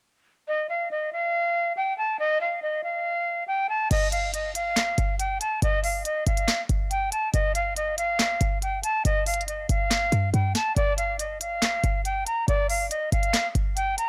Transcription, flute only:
0.48 D#5
0.69 F5
0.91 D#5
1.13 F5
1.77 G5
1.98 A5
2.19 D#5
2.41 F5
2.62 D#5
2.84 F5
3.48 G5
3.69 A5
3.91 D#5
4.12 F5
4.34 D#5
4.55 F5
5.19 G5
5.41 A5
5.63 D#5
5.84 F5
6.05 D#5
6.27 F5
6.91 G5
7.12 A5
7.33 D#5
7.55 F5
7.76 D#5
7.98 F5
8.63 G5
8.83 A5
9.05 D#5
9.27 F5
9.48 D#5
9.70 F5
10.34 G5
10.55 A5
10.76 D5
10.98 F5
11.19 D#5
11.41 F5
12.05 G5
12.27 A#5
12.48 D5
12.70 F5
12.91 D#5
13.12 F5
13.76 G5
13.98 A#5

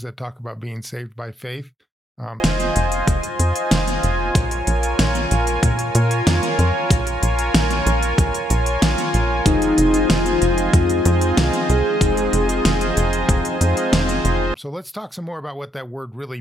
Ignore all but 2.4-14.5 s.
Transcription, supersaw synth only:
Already playing: F4 C5 D#5 G#5
4.35 C#5
9.46 C5 D#5

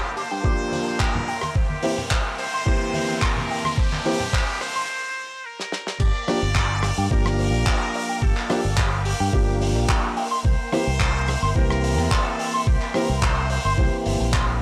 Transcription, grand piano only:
0.43 F3 A#3 D4 G4
1.82 E3 A#3 C4 G4
2.65 E3 A#3 C4 G4
4.05 E3 A#3 C4 G4
6.28 F3 A#3 D4 G4
7.10 F3 A#3 D4 G4
8.49 F3 A#3 D4 G4
9.33 F3 A#3 D4 G4
10.72 E3 A#3 C4 G4
11.55 E3 A#3 C4 G4
12.95 E3 A#3 C4 G4
13.77 E3 A#3 C4 G4

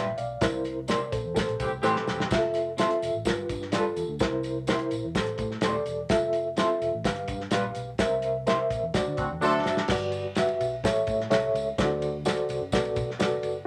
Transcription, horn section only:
1.60 E3 C4 G4
1.82 E3 C4 G4
9.17 D3 C4 F#4
9.41 F#3 D4 A4

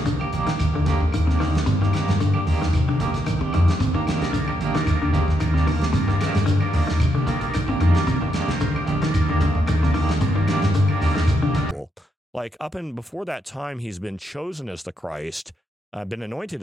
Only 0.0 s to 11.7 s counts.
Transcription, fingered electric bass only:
Already playing: C2
0.33 A#1
0.59 D#2
0.86 muted fingered electric bass stroke
1.00 D#2
1.40 C2
1.67 G2
2.08 G2
2.47 D#2
2.73 C3
3.14 C2
3.55 F2
3.80 C2
4.07 muted fingered electric bass stroke
4.21 C2
4.59 A#1
4.87 D#2
5.14 muted fingered electric bass stroke
5.27 D#2
5.68 C2
5.93 G2
6.35 G2
6.73 D#2
7.00 C3
7.41 C2
7.80 F2
8.07 C2
8.34 muted fingered electric bass stroke
8.48 C2
8.88 A#1
9.14 D#2
9.40 muted fingered electric bass stroke
9.55 D#2
9.94 C2
10.21 G2
10.63 G2
11.01 D#2
11.27 C3

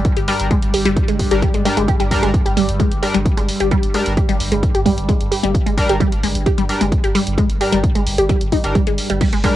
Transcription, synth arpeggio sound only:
0.17 G4
0.28 G3
0.51 G#3
0.74 G4
0.85 G3
1.08 G#3
1.31 G4
1.42 G3
1.54 G#3
1.65 G3
1.77 G#3
1.88 G4
2.00 G3
2.23 G#3
2.46 G4
2.57 G3
2.80 G#3
3.03 G4
3.14 G3
3.37 G#3
3.60 G4
3.71 G3
3.94 G#3
4.17 G4
4.29 G3
4.52 G#3
4.75 G4
4.86 G3
5.09 G#3
5.32 G4
5.43 G3
5.66 G#3
5.89 G4
6.00 G3
6.23 G#3
6.46 G4
6.58 G3
6.81 G#3
7.04 G4
7.15 G3
7.38 G#3
7.61 G4
7.72 G3
7.95 G#3
8.18 G4
8.29 G3
8.52 D#4
8.75 G3
8.87 G#3
9.10 G3
9.21 G3
9.33 G#3
9.44 G#3

